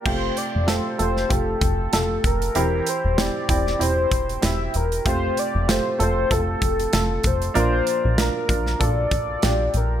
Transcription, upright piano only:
X:1
M:4/4
L:1/8
Q:"Swing 16ths" 1/4=96
K:F
V:1 name="Upright piano"
[A,FG]2 [A,FA] [A,FA] [A,FG]2 [A,FA]2 | [CEG]2 [CEG] [CEG] [CEG]2 [CEG]2 | [A,FG]2 [A,FG] [A,FA] [A,FA]2 [A,FA]2 | [DFB]2 [DFB] [DFB] [DFA]2 [DFG]2 |]
V:2 name="Upright piano" clef=bass
C,3 z4 z | E,3 z4 z | C,3 z4 z | [B,,F,]3 z4 z |]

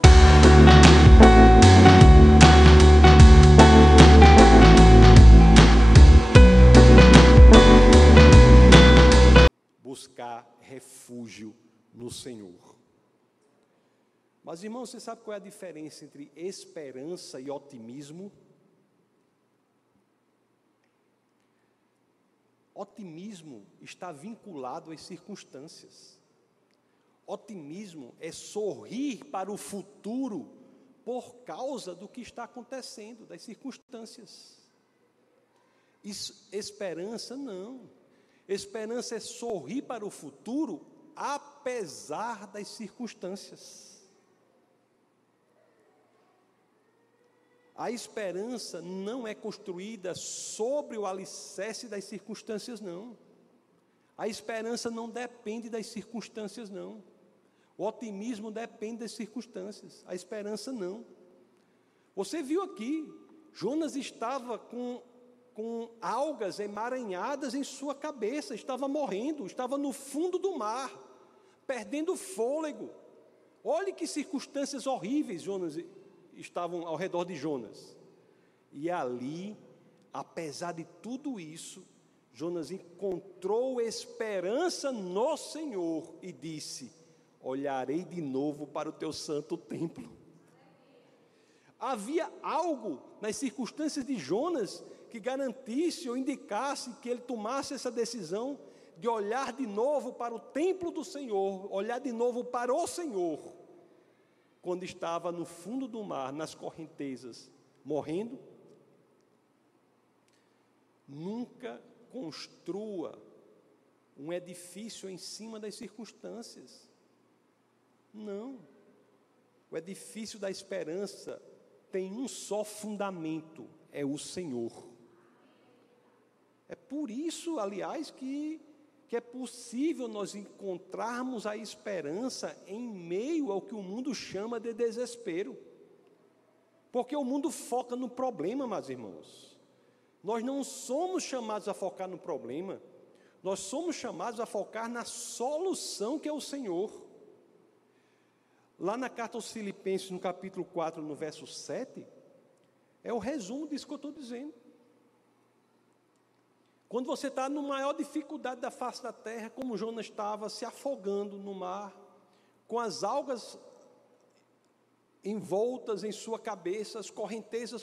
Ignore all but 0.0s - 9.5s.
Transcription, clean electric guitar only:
X:1
M:4/4
L:1/16
Q:"Swing 16ths" 1/4=76
K:Dmix
V:1 name="Clean electric guitar"
F3 F3 F3 F3 F3 F- | F2 F3 G2 F3 z6 | B3 B3 B3 B3 B3 B |]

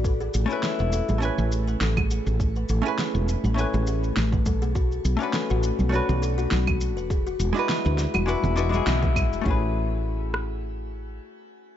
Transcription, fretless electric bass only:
X:1
M:4/4
L:1/16
Q:"Swing 16ths" 1/4=102
K:A
V:1 name="Fretless electric bass" clef=bass
A,,,2 A,,, z2 E,,, z A,,, z A,,,3 A,,,3 A,,,- | A,,,2 A,,, z2 E,,, z A,,, z A,,,3 A,,,3 B,,,- | B,,,2 B,,, z2 A,,, z B,,, z B,,,3 B,,,3 E,,,- | E,,,2 E,,, z2 D,, z E,,, z E,,,3 B,,,3 E,,, |
A,,,12 z4 |]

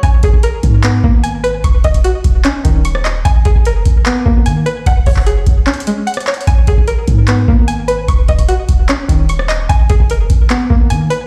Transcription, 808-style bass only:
X:1
M:4/4
L:1/8
Q:1/4=149
K:G#m
V:1 name="808-style bass" clef=bass
G,,, G,,, z G,,2 G,,,3 | D,,, D,,, z D,,, z D,,,3 | G,,, G,,, F,,, G,,, z G,,, D, z | F,,, F,,,2 F,,, z4 |
G,,, G,,, z G,,2 G,,,3 | D,,, D,,, z D,,, z D,,,3 | G,,, G,,, F,,, G,,, z G,,, D, z |]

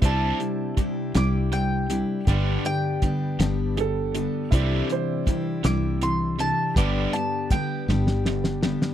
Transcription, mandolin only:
X:1
M:6/8
L:1/8
Q:3/8=53
K:C
V:1 name="Mandolin"
a3 d' g2- | g g4- g- | g z2 d' c' a | d' a g4 |]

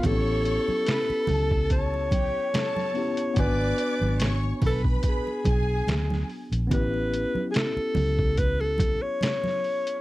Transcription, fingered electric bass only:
X:1
M:4/4
L:1/16
Q:"Swing 16ths" 1/4=72
K:Amix
V:1 name="Fingered electric bass" clef=bass
A,,,3 z3 C,,4- C,, z4 z | ^G,,,2 z G,,,3 B,,,2 z2 B,,,2 D,,2 z ^A,,, | A,,,3 z3 C,,4- C,, z4 z |]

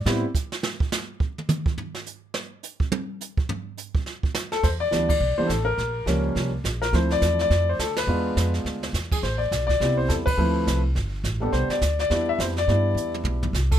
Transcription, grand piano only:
X:1
M:4/4
L:1/8
Q:"Swing" 1/4=209
K:Am
V:1 name="Grand piano"
z8 | z8 | z8 | z6 z A |
c d2 d2 c A _B- | _B3 z4 B | c d2 d2 c A B- | B3 z4 ^G |
c d2 d2 c A B- | B3 z4 A | c d2 d2 e c d- | d3 z4 A |]
V:2 name="Grand piano"
[G,B,CE] z6 z | z8 | z8 | z8 |
z2 [E,G,B,D] z2 [E,G,B,D] z2 | z2 [F,G,_B,_D]3 z3 | [F,A,CE]4- [F,A,CE] z3 | [^G,B,DF]4- [G,B,DF] z3 |
z4 [G,B,CE]3 z | [F,A,CE]3 z4 [G,B,DG]- | [G,B,DG]2 z2 [G,B,DE]3 z | [G,B,DE]4- [G,B,DE] z3 |]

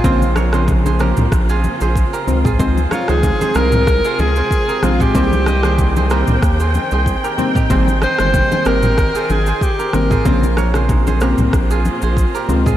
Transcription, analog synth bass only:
X:1
M:4/4
L:1/16
Q:"Swing 16ths" 1/4=94
K:Bbdor
V:1 name="Analog synth bass" clef=bass
B,,,6- B,,, C,, B,,,3 B,,,2 z D,,2- | D,,3 D,,2 z C,,4 D,,2 z2 B,,,2 | C,,6- C,, C,, E,,3 C,,2 z3 | A,,,3 G,,,2 z A,,,4 A,,,2 z2 A,,,2 |
B,,,6- B,,, C,, B,,,3 B,,,2 z D,,2 |]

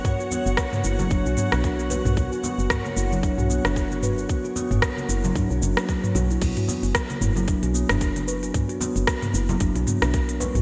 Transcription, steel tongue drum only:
X:1
M:4/4
L:1/16
Q:"Swing 16ths" 1/4=113
K:Bm
V:1 name="Steel tongue drum"
B, F B, F ^A ^A, E F, D F B, D A B, B F | B, F B, F ^A ^A, E F, D F B, D A B, B F | B, F B, F ^A ^A, E F, D F C A, F, B F E | B, F B, F ^A ^A, E F, D F B, D A B, B F |
B, F B, F ^A ^A, E F, D F B, D A B, B F |]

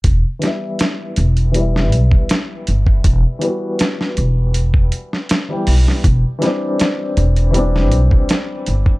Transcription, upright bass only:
X:1
M:4/4
L:1/8
Q:1/4=80
K:Em
V:1 name="Upright bass" clef=bass
E,,, z2 E,,,2 B,,, z G,,, | E,,, z2 E,,,2 z2 B,,, | E,,, z2 E,,,2 B,,, z G,,, |]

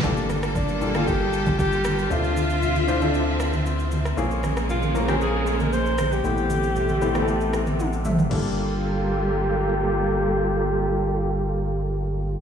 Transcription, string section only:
X:1
M:4/4
L:1/8
Q:1/4=116
K:Gdor
V:1 name="String section"
[G,B,FA]8 | [D,Ce]8 | [_D,_A,B,]8 | [C,G,A,]8 |
[G,B,FA]8- | [G,B,FA]8 |]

